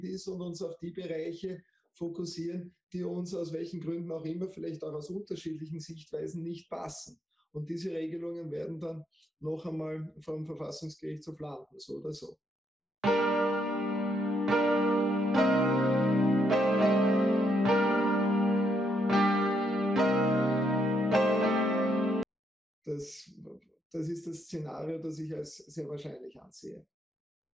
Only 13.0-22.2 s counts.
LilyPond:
<<
  \new Staff \with { instrumentName = "Grand piano" } { \time 4/4 \key g \minor \tempo 4 = 104 <g d' bes'>4. r4 <g d' bes'>4 r8 | <c' bes' ees''>4. r8 <a ees' g' c''>8 <a ees' g' ees''>4 r8 | <g d' bes'>4. r4 <g d' g'>4 r8 | <c' bes' ees''>4. r8 <a ees' g' c''>8 <a ees' g' a'>4 r8 | }
  \new Staff \with { instrumentName = "Analog synth pad" } { \time 4/4 \key g \minor << { <bes d'>1 | <c c' ees'>2 <a c'>2 | bes1 | <c ees'>2 <a c'>2 | } \\ { g1~ | g1~ | g1 | bes2 r2 | } >> }
>>